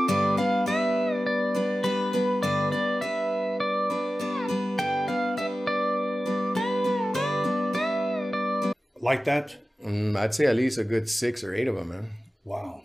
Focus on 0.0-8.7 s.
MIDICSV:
0, 0, Header, 1, 3, 480
1, 0, Start_track
1, 0, Tempo, 588813
1, 71, Time_signature, 4, 2, 24, 8
1, 7118, End_track
2, 0, Start_track
2, 0, Title_t, "Pedal steel guitar"
2, 0, Program_c, 0, 26
2, 70, Note_on_c, 0, 74, 97
2, 309, Note_off_c, 0, 74, 0
2, 312, Note_on_c, 0, 77, 96
2, 548, Note_off_c, 0, 77, 0
2, 551, Note_on_c, 0, 76, 91
2, 934, Note_off_c, 0, 76, 0
2, 934, Note_on_c, 0, 74, 91
2, 1028, Note_off_c, 0, 74, 0
2, 1031, Note_on_c, 0, 74, 86
2, 1500, Note_on_c, 0, 71, 77
2, 1716, Note_off_c, 0, 74, 0
2, 1974, Note_off_c, 0, 71, 0
2, 1977, Note_on_c, 0, 74, 93
2, 2205, Note_off_c, 0, 74, 0
2, 2216, Note_on_c, 0, 74, 89
2, 2456, Note_on_c, 0, 76, 83
2, 2469, Note_off_c, 0, 74, 0
2, 2909, Note_off_c, 0, 76, 0
2, 2937, Note_on_c, 0, 74, 87
2, 3630, Note_off_c, 0, 74, 0
2, 3903, Note_on_c, 0, 79, 104
2, 4128, Note_off_c, 0, 79, 0
2, 4142, Note_on_c, 0, 77, 87
2, 4379, Note_off_c, 0, 77, 0
2, 4383, Note_on_c, 0, 76, 88
2, 4448, Note_off_c, 0, 76, 0
2, 4625, Note_on_c, 0, 74, 91
2, 5314, Note_off_c, 0, 74, 0
2, 5352, Note_on_c, 0, 71, 71
2, 5736, Note_off_c, 0, 71, 0
2, 5736, Note_on_c, 0, 69, 71
2, 5828, Note_off_c, 0, 69, 0
2, 5831, Note_on_c, 0, 74, 85
2, 6316, Note_on_c, 0, 76, 81
2, 6325, Note_off_c, 0, 74, 0
2, 6699, Note_off_c, 0, 76, 0
2, 6699, Note_on_c, 0, 74, 81
2, 6790, Note_off_c, 0, 74, 0
2, 6793, Note_on_c, 0, 74, 74
2, 7118, Note_off_c, 0, 74, 0
2, 7118, End_track
3, 0, Start_track
3, 0, Title_t, "Steel-string acoustic guitar"
3, 0, Program_c, 1, 25
3, 67, Note_on_c, 1, 43, 74
3, 71, Note_on_c, 1, 50, 77
3, 71, Note_on_c, 1, 55, 78
3, 73, Note_on_c, 1, 59, 85
3, 76, Note_on_c, 1, 62, 83
3, 78, Note_on_c, 1, 71, 83
3, 294, Note_off_c, 1, 71, 0
3, 301, Note_off_c, 1, 62, 0
3, 304, Note_off_c, 1, 59, 0
3, 304, Note_on_c, 1, 71, 60
3, 308, Note_off_c, 1, 43, 0
3, 310, Note_off_c, 1, 50, 0
3, 310, Note_off_c, 1, 55, 0
3, 310, Note_on_c, 1, 62, 54
3, 314, Note_on_c, 1, 59, 48
3, 319, Note_on_c, 1, 55, 47
3, 529, Note_off_c, 1, 55, 0
3, 536, Note_off_c, 1, 59, 0
3, 539, Note_on_c, 1, 55, 67
3, 540, Note_off_c, 1, 62, 0
3, 546, Note_off_c, 1, 71, 0
3, 546, Note_on_c, 1, 59, 63
3, 550, Note_on_c, 1, 62, 63
3, 556, Note_on_c, 1, 71, 67
3, 1250, Note_off_c, 1, 71, 0
3, 1257, Note_off_c, 1, 62, 0
3, 1260, Note_on_c, 1, 71, 62
3, 1261, Note_off_c, 1, 59, 0
3, 1262, Note_off_c, 1, 55, 0
3, 1267, Note_on_c, 1, 62, 54
3, 1271, Note_on_c, 1, 59, 49
3, 1276, Note_on_c, 1, 55, 49
3, 1487, Note_off_c, 1, 55, 0
3, 1492, Note_off_c, 1, 59, 0
3, 1496, Note_on_c, 1, 55, 65
3, 1500, Note_off_c, 1, 62, 0
3, 1501, Note_on_c, 1, 59, 65
3, 1503, Note_off_c, 1, 71, 0
3, 1510, Note_on_c, 1, 62, 64
3, 1514, Note_on_c, 1, 71, 72
3, 1728, Note_off_c, 1, 71, 0
3, 1733, Note_off_c, 1, 62, 0
3, 1738, Note_on_c, 1, 71, 62
3, 1740, Note_off_c, 1, 59, 0
3, 1742, Note_off_c, 1, 55, 0
3, 1743, Note_on_c, 1, 62, 57
3, 1750, Note_on_c, 1, 59, 52
3, 1754, Note_on_c, 1, 55, 55
3, 1975, Note_off_c, 1, 55, 0
3, 1979, Note_off_c, 1, 59, 0
3, 1980, Note_off_c, 1, 62, 0
3, 1980, Note_on_c, 1, 43, 63
3, 1982, Note_off_c, 1, 71, 0
3, 1983, Note_on_c, 1, 50, 70
3, 1985, Note_on_c, 1, 55, 65
3, 1989, Note_on_c, 1, 59, 76
3, 1990, Note_on_c, 1, 62, 70
3, 1993, Note_on_c, 1, 71, 79
3, 2209, Note_off_c, 1, 71, 0
3, 2216, Note_off_c, 1, 62, 0
3, 2218, Note_off_c, 1, 59, 0
3, 2219, Note_on_c, 1, 71, 45
3, 2223, Note_off_c, 1, 43, 0
3, 2225, Note_off_c, 1, 50, 0
3, 2226, Note_off_c, 1, 55, 0
3, 2226, Note_on_c, 1, 62, 46
3, 2228, Note_on_c, 1, 59, 46
3, 2236, Note_on_c, 1, 55, 39
3, 2450, Note_off_c, 1, 55, 0
3, 2455, Note_off_c, 1, 59, 0
3, 2459, Note_on_c, 1, 55, 59
3, 2461, Note_off_c, 1, 62, 0
3, 2463, Note_off_c, 1, 71, 0
3, 2465, Note_on_c, 1, 59, 53
3, 2471, Note_on_c, 1, 62, 60
3, 2475, Note_on_c, 1, 71, 61
3, 3168, Note_off_c, 1, 71, 0
3, 3173, Note_off_c, 1, 62, 0
3, 3178, Note_on_c, 1, 71, 49
3, 3181, Note_off_c, 1, 59, 0
3, 3183, Note_off_c, 1, 55, 0
3, 3183, Note_on_c, 1, 62, 46
3, 3191, Note_on_c, 1, 59, 39
3, 3193, Note_on_c, 1, 55, 38
3, 3410, Note_off_c, 1, 55, 0
3, 3417, Note_off_c, 1, 59, 0
3, 3419, Note_on_c, 1, 55, 55
3, 3420, Note_off_c, 1, 62, 0
3, 3422, Note_off_c, 1, 71, 0
3, 3427, Note_on_c, 1, 59, 57
3, 3430, Note_on_c, 1, 62, 57
3, 3435, Note_on_c, 1, 71, 59
3, 3645, Note_off_c, 1, 71, 0
3, 3654, Note_off_c, 1, 62, 0
3, 3655, Note_on_c, 1, 71, 53
3, 3657, Note_off_c, 1, 59, 0
3, 3663, Note_off_c, 1, 55, 0
3, 3664, Note_on_c, 1, 62, 49
3, 3666, Note_on_c, 1, 59, 47
3, 3672, Note_on_c, 1, 55, 44
3, 3895, Note_off_c, 1, 55, 0
3, 3896, Note_off_c, 1, 59, 0
3, 3900, Note_off_c, 1, 62, 0
3, 3900, Note_on_c, 1, 43, 66
3, 3901, Note_off_c, 1, 71, 0
3, 3904, Note_on_c, 1, 50, 70
3, 3904, Note_on_c, 1, 55, 69
3, 3906, Note_on_c, 1, 59, 70
3, 3909, Note_on_c, 1, 62, 69
3, 3910, Note_on_c, 1, 71, 76
3, 4130, Note_off_c, 1, 71, 0
3, 4135, Note_off_c, 1, 62, 0
3, 4139, Note_on_c, 1, 71, 47
3, 4140, Note_off_c, 1, 59, 0
3, 4144, Note_off_c, 1, 43, 0
3, 4144, Note_on_c, 1, 62, 48
3, 4146, Note_off_c, 1, 50, 0
3, 4146, Note_off_c, 1, 55, 0
3, 4150, Note_on_c, 1, 59, 40
3, 4154, Note_on_c, 1, 55, 37
3, 4368, Note_off_c, 1, 55, 0
3, 4376, Note_off_c, 1, 59, 0
3, 4378, Note_on_c, 1, 55, 56
3, 4379, Note_off_c, 1, 62, 0
3, 4383, Note_off_c, 1, 71, 0
3, 4386, Note_on_c, 1, 59, 54
3, 4389, Note_on_c, 1, 62, 58
3, 4394, Note_on_c, 1, 71, 59
3, 5090, Note_off_c, 1, 71, 0
3, 5094, Note_off_c, 1, 62, 0
3, 5100, Note_on_c, 1, 71, 50
3, 5101, Note_off_c, 1, 59, 0
3, 5103, Note_off_c, 1, 55, 0
3, 5104, Note_on_c, 1, 62, 44
3, 5111, Note_on_c, 1, 59, 44
3, 5114, Note_on_c, 1, 55, 42
3, 5331, Note_off_c, 1, 55, 0
3, 5336, Note_off_c, 1, 59, 0
3, 5340, Note_on_c, 1, 55, 57
3, 5343, Note_off_c, 1, 62, 0
3, 5344, Note_off_c, 1, 71, 0
3, 5346, Note_on_c, 1, 59, 59
3, 5353, Note_on_c, 1, 62, 62
3, 5356, Note_on_c, 1, 71, 63
3, 5568, Note_off_c, 1, 71, 0
3, 5575, Note_off_c, 1, 62, 0
3, 5578, Note_on_c, 1, 71, 49
3, 5580, Note_off_c, 1, 59, 0
3, 5585, Note_off_c, 1, 55, 0
3, 5585, Note_on_c, 1, 62, 47
3, 5589, Note_on_c, 1, 59, 38
3, 5593, Note_on_c, 1, 55, 39
3, 5815, Note_off_c, 1, 55, 0
3, 5818, Note_off_c, 1, 59, 0
3, 5821, Note_off_c, 1, 62, 0
3, 5822, Note_on_c, 1, 43, 65
3, 5824, Note_off_c, 1, 71, 0
3, 5824, Note_on_c, 1, 50, 68
3, 5825, Note_on_c, 1, 55, 67
3, 5828, Note_on_c, 1, 59, 70
3, 5831, Note_on_c, 1, 62, 80
3, 5832, Note_on_c, 1, 71, 80
3, 6053, Note_off_c, 1, 71, 0
3, 6058, Note_off_c, 1, 62, 0
3, 6062, Note_off_c, 1, 59, 0
3, 6062, Note_on_c, 1, 71, 45
3, 6066, Note_off_c, 1, 43, 0
3, 6067, Note_off_c, 1, 50, 0
3, 6067, Note_off_c, 1, 55, 0
3, 6068, Note_on_c, 1, 62, 50
3, 6072, Note_on_c, 1, 59, 45
3, 6077, Note_on_c, 1, 55, 42
3, 6294, Note_off_c, 1, 55, 0
3, 6299, Note_off_c, 1, 59, 0
3, 6304, Note_on_c, 1, 55, 55
3, 6305, Note_off_c, 1, 62, 0
3, 6306, Note_off_c, 1, 71, 0
3, 6309, Note_on_c, 1, 59, 55
3, 6315, Note_on_c, 1, 62, 58
3, 6317, Note_on_c, 1, 71, 63
3, 7015, Note_off_c, 1, 71, 0
3, 7019, Note_off_c, 1, 62, 0
3, 7025, Note_on_c, 1, 71, 50
3, 7026, Note_off_c, 1, 59, 0
3, 7028, Note_off_c, 1, 55, 0
3, 7029, Note_on_c, 1, 62, 43
3, 7036, Note_on_c, 1, 59, 49
3, 7039, Note_on_c, 1, 55, 38
3, 7118, Note_off_c, 1, 55, 0
3, 7118, Note_off_c, 1, 59, 0
3, 7118, Note_off_c, 1, 62, 0
3, 7118, Note_off_c, 1, 71, 0
3, 7118, End_track
0, 0, End_of_file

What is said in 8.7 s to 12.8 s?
like that? Mm, I'd say at least a good six or eight of them, man. Wow.